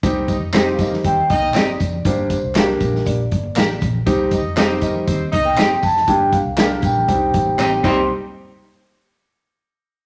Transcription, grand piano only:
X:1
M:4/4
L:1/8
Q:1/4=119
K:Cdor
V:1 name="Grand piano"
[G,CEG] z [G,CEG]2 z4 | [G,B,DG] z [G,B,D^FG]2 z4 | [G,CEG] z [G,CEFG]2 z4 | [G,B,DG] z [G,B,DAB]2 [G,CDEG]3 [G,CEG] |
z8 |]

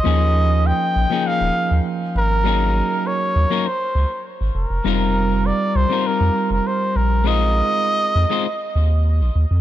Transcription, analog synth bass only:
X:1
M:4/4
L:1/16
Q:1/4=100
K:Ebmix
V:1 name="Analog synth bass" clef=bass
E,,4 z2 B,,, z2 E,,, z E,, z2 A,,,2- | A,,,2 z4 E,, z3 D,, z2 A,,, F,,, F,,, | F,,,4 z2 C,, z2 F,, z F,,, z2 B,,,2- | B,,,2 z4 F,, z3 E,,3 B,,, E,, F,, |]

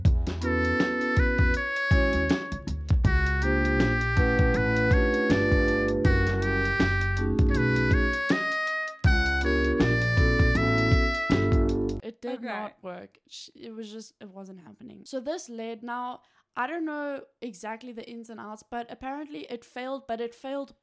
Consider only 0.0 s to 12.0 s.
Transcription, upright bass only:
X:1
M:4/4
L:1/16
Q:"Swing 16ths" 1/4=80
K:E
V:1 name="Upright bass" clef=bass
E,,4 z3 E,, z2 D,, D,, z C,, =D,,2 | C,,4 _B,,,3 B,,, A,,,2 z2 =G,,,4 | F,,,4 F,,,3 =G,,, B,,,2 z6 | C,,4 ^A,,,3 A,,, =A,,,2 z2 =G,,,4 |]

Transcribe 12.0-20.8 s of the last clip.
It did Okay. not work. It was just, it wasn't happening. So this led now, I don't know exactly the ins and outs, but apparently it failed, but it failed